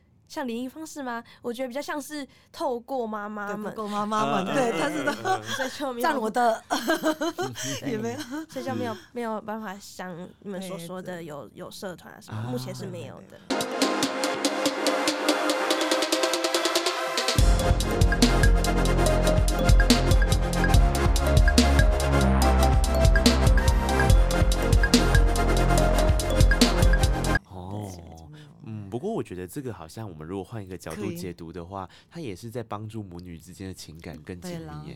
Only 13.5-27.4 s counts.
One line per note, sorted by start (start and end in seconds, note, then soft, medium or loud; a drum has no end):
13.50 14.01 F1 medium
13.50 14.01 D#4 medium
13.50 14.01 F4 medium
13.50 13.58 F4 medium
13.50 13.58 G4 medium
13.50 14.01 G#4 medium
13.50 13.59 A#4 loud
13.50 14.01 C5 medium
13.50 14.01 F5 medium
13.50 snare medium
13.50 riser medium
13.61 kick medium
13.61 closed hi-hat medium
13.71 13.91 A#4 medium
13.81 14.00 G#3 medium
13.81 14.00 D#4 medium
13.81 14.00 F4 medium
13.81 14.00 G4 medium
13.81 14.01 C5 loud
13.81 snare medium
13.81 closed hi-hat medium
14.02 14.15 G#3 medium
14.02 14.15 D#4 medium
14.02 14.43 D#4 medium
14.02 14.16 F4 medium
14.02 14.43 F4 medium
14.02 14.16 G4 medium
14.02 14.43 G#4 medium
14.02 14.16 C5 medium
14.02 14.43 C5 medium
14.02 14.16 C5 medium
14.02 14.43 F5 medium
14.02 kick loud
14.02 snare medium
14.02 closed hi-hat medium
14.24 14.43 C5 medium
14.24 snare medium
14.24 closed hi-hat medium
14.33 14.42 G#3 medium
14.33 14.42 D#4 medium
14.33 14.42 F4 medium
14.33 14.42 G4 medium
14.33 14.43 A#4 medium
14.33 kick medium
14.44 14.57 G#3 medium
14.44 14.57 D#4 medium
14.44 14.85 D#4 medium
14.44 14.57 F4 medium
14.44 14.85 F4 medium
14.44 14.58 G4 medium
14.44 14.85 G#4 medium
14.44 14.85 C5 medium
14.44 14.58 C5 loud
14.44 14.58 C5 medium
14.44 14.85 F5 medium
14.44 snare medium
14.44 closed hi-hat medium
14.66 14.85 C5 medium
14.66 kick loud
14.66 snare medium
14.66 closed hi-hat medium
14.75 14.84 G#3 medium
14.75 14.84 D#4 medium
14.75 14.84 F4 medium
14.75 14.84 G4 medium
14.75 14.85 A#4 loud
14.85 14.99 G#3 medium
14.85 14.99 D#4 medium
14.85 15.27 D#4 medium
14.85 14.99 F4 medium
14.85 15.27 F4 medium
14.85 15.00 G4 medium
14.85 15.27 G#4 medium
14.85 15.27 C5 medium
14.85 15.00 C5 medium
14.85 15.27 F5 medium
14.85 snare medium
14.85 closed hi-hat medium
15.08 15.27 C5 medium
15.08 kick loud
15.08 snare medium
15.08 closed hi-hat medium
15.17 15.26 G#3 medium
15.17 15.26 D#4 medium
15.17 15.26 F4 medium
15.17 15.26 G4 medium
15.17 15.27 A#4 loud
15.28 15.41 G#3 medium
15.28 15.41 D#4 medium
15.28 15.69 D#4 medium
15.28 15.69 F4 medium
15.28 15.42 F4 medium
15.28 15.42 G4 medium
15.28 15.69 G#4 medium
15.28 15.69 C5 medium
15.28 15.42 C5 loud
15.28 15.42 C5 medium
15.28 15.69 F5 medium
15.28 snare medium
15.28 closed hi-hat medium
15.50 16.96 C2 medium
15.50 15.69 C5 medium
15.50 snare medium
15.50 closed hi-hat medium
15.59 15.68 G3 medium
15.59 15.68 E4 medium
15.59 15.68 G4 medium
15.59 15.69 A#4 loud
15.69 15.83 G3 medium
15.69 15.83 E4 medium
15.69 15.90 E4 medium
15.69 15.90 G4 medium
15.69 15.84 G4 medium
15.69 15.90 C5 medium
15.69 15.84 C5 loud
15.69 15.84 C5 medium
15.69 15.90 E5 medium
15.69 snare medium
15.69 closed hi-hat medium
15.81 snare medium
15.90 16.04 G3 medium
15.90 16.04 E4 medium
15.90 16.11 E4 medium
15.90 16.11 G4 medium
15.90 16.05 G4 medium
15.90 16.11 C5 medium
15.90 16.05 C5 loud
15.90 16.05 C5 medium
15.90 16.11 E5 medium
15.90 snare medium
15.90 closed hi-hat medium
16.02 kick medium
16.02 snare medium
16.11 16.25 G3 medium
16.11 16.25 E4 medium
16.11 16.32 E4 medium
16.11 16.32 G4 medium
16.11 16.26 G4 medium
16.11 16.32 C5 medium
16.11 16.26 C5 loud
16.11 16.32 E5 medium
16.11 snare loud
16.11 closed hi-hat medium
16.23 snare medium
16.32 16.46 G3 medium
16.32 16.46 E4 medium
16.32 16.53 E4 medium
16.32 16.53 G4 medium
16.32 16.47 G4 medium
16.32 16.53 C5 medium
16.32 16.47 C5 loud
16.32 16.47 C5 medium
16.32 16.53 E5 medium
16.32 kick loud
16.32 snare loud
16.32 closed hi-hat medium
16.44 snare medium
16.53 16.67 G3 medium
16.53 16.67 E4 medium
16.53 16.74 E4 medium
16.53 16.74 G4 medium
16.53 16.68 G4 medium
16.53 16.68 C5 loud
16.53 16.74 C5 medium
16.53 16.68 C5 medium
16.53 16.74 E5 medium
16.53 snare loud
16.53 closed hi-hat medium
16.65 snare medium
16.74 16.88 G3 medium
16.74 16.88 E4 medium
16.74 16.95 E4 medium
16.74 16.95 G4 medium
16.74 16.89 G4 medium
16.74 16.95 C5 medium
16.74 16.89 C5 loud
16.74 16.95 E5 medium
16.74 kick loud
16.74 snare loud
16.74 closed hi-hat medium
16.86 snare medium
16.96 17.16 E4 medium
16.96 17.16 G4 medium
16.96 17.16 C5 medium
16.96 17.16 E5 medium
17.07 high tom medium
17.17 17.37 E4 medium
17.17 17.37 G4 medium
17.17 17.37 C5 medium
17.17 17.37 E5 medium
17.17 snare medium
17.28 snare medium
17.38 20.72 F1 medium
17.38 18.41 D#4 medium
17.38 18.41 F4 medium
17.38 18.41 G#4 medium
17.38 17.52 C5 loud
17.38 18.41 C5 medium
17.38 18.41 F5 medium
17.38 kick loud
17.38 closed hi-hat medium
17.38 crash loud
17.38 impact medium
17.59 17.79 C5 medium
17.59 closed hi-hat medium
17.70 kick medium
17.80 closed hi-hat medium
17.91 18.10 A#4 loud
18.01 kick loud
18.01 closed hi-hat medium
18.12 high woodblock medium
18.22 snare loud
18.22 closed hi-hat medium
18.43 19.04 D#4 loud
18.43 19.04 F4 medium
18.43 19.04 G#4 medium
18.43 18.63 A#4 medium
18.43 19.04 C5 medium
18.43 19.04 F5 loud
18.43 kick loud
18.43 closed hi-hat medium
18.43 high woodblock medium
18.64 closed hi-hat medium
18.85 closed hi-hat medium
19.06 20.09 D#4 medium
19.06 20.09 F4 medium
19.06 20.09 G#4 medium
19.06 20.09 C5 medium
19.06 19.19 D#5 loud
19.06 20.09 F5 loud
19.06 20.09 F5 medium
19.06 closed hi-hat medium
19.27 19.47 D#5 medium
19.27 closed hi-hat medium
19.38 kick medium
19.48 closed hi-hat medium
19.59 19.78 C5 loud
19.69 kick loud
19.69 closed hi-hat medium
19.80 high woodblock medium
19.90 snare loud
19.90 closed hi-hat medium
20.11 20.72 D#4 medium
20.11 20.72 F4 medium
20.11 20.72 G#4 medium
20.11 20.31 C5 loud
20.11 20.72 C5 medium
20.11 20.72 G5 medium
20.11 kick loud
20.11 closed hi-hat medium
20.22 high woodblock medium
20.32 kick medium
20.32 closed hi-hat medium
20.53 closed hi-hat medium
20.64 high woodblock medium
20.74 22.19 C#2 medium
20.74 21.76 C#4 medium
20.74 21.76 F4 medium
20.74 21.76 G#4 medium
20.74 21.76 C5 medium
20.74 20.87 F5 loud
20.74 21.76 F5 medium
20.74 kick loud
20.74 closed hi-hat medium
20.95 21.14 F5 loud
20.95 closed hi-hat medium
21.06 kick medium
21.16 closed hi-hat medium
21.27 21.46 D#5 loud
21.37 kick loud
21.37 closed hi-hat medium
21.48 high woodblock medium
21.58 snare loud
21.58 closed hi-hat medium
21.79 22.20 C#4 loud
21.79 22.20 F4 medium
21.79 22.20 G#4 medium
21.79 22.20 C5 medium
21.79 21.98 D#5 loud
21.79 22.20 F5 loud
21.79 kick loud
21.79 closed hi-hat medium
21.79 high woodblock medium
22.00 closed hi-hat medium
22.21 24.08 C2 medium
22.21 closed hi-hat medium
22.42 23.44 A#3 medium
22.42 23.44 E4 medium
22.42 23.44 G4 medium
22.42 23.44 C5 medium
22.42 23.44 E5 loud
22.42 22.55 G5 loud
22.42 closed hi-hat medium
22.63 22.82 G5 medium
22.63 closed hi-hat medium
22.74 kick medium
22.84 closed hi-hat medium
22.95 23.14 E5 medium
23.05 kick loud
23.05 closed hi-hat medium
23.16 high woodblock medium
23.26 snare loud
23.26 closed hi-hat medium
23.47 23.66 C5 medium
23.47 kick loud
23.47 closed hi-hat medium
23.57 23.86 A#3 medium
23.57 23.86 E4 medium
23.57 23.86 G4 medium
23.57 23.86 C5 medium
23.57 23.86 A#5 medium
23.57 high woodblock medium
23.68 kick medium
23.68 closed hi-hat medium
23.89 24.07 A#3 medium
23.89 24.07 E4 medium
23.89 24.07 G4 medium
23.89 24.07 C5 medium
23.89 24.07 G5 loud
23.89 closed hi-hat medium
24.00 high woodblock medium
24.10 27.37 F1 medium
24.10 25.12 D#4 medium
24.10 25.12 F4 medium
24.10 25.12 G#4 medium
24.10 25.12 C5 medium
24.10 24.23 C5 loud
24.10 25.12 F5 medium
24.10 kick loud
24.10 closed hi-hat medium
24.31 24.50 C5 medium
24.31 closed hi-hat medium
24.41 kick medium
24.52 closed hi-hat medium
24.63 24.82 A#4 loud
24.73 kick loud
24.73 closed hi-hat medium
24.83 high woodblock medium
24.94 snare loud
24.94 closed hi-hat medium
25.15 25.75 D#4 loud
25.15 25.75 F4 medium
25.15 25.75 G#4 medium
25.15 25.34 A#4 medium
25.15 25.75 C5 medium
25.15 25.75 F5 loud
25.15 kick loud
25.15 closed hi-hat medium
25.15 high woodblock medium
25.36 closed hi-hat medium
25.57 closed hi-hat medium
25.77 26.80 D#4 medium
25.77 26.80 F4 medium
25.77 26.80 G#4 medium
25.77 26.80 C5 medium
25.77 25.91 D#5 loud
25.77 26.80 F5 loud
25.77 closed hi-hat medium
25.98 26.18 D#5 medium
25.98 closed hi-hat medium
26.09 kick medium
26.20 closed hi-hat medium
26.30 26.50 C5 loud
26.40 kick loud
26.40 closed hi-hat medium
26.51 high woodblock medium
26.61 snare loud
26.61 closed hi-hat medium
26.82 27.37 D#4 medium
26.82 27.37 F4 medium
26.82 27.37 G#4 medium
26.82 27.37 C5 medium
26.82 27.02 C5 loud
26.82 27.37 G5 medium
26.82 kick loud
26.82 closed hi-hat medium
26.93 high woodblock medium
27.03 kick medium
27.03 closed hi-hat medium
27.24 closed hi-hat medium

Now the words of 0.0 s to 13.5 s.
像联谊方式吗？我觉得比较像是透过妈妈们，透过妈妈们，对，他是的，占我的，也没有，所以就没有 没有办法像你们所说的有有社团啊什么，目前是没有的。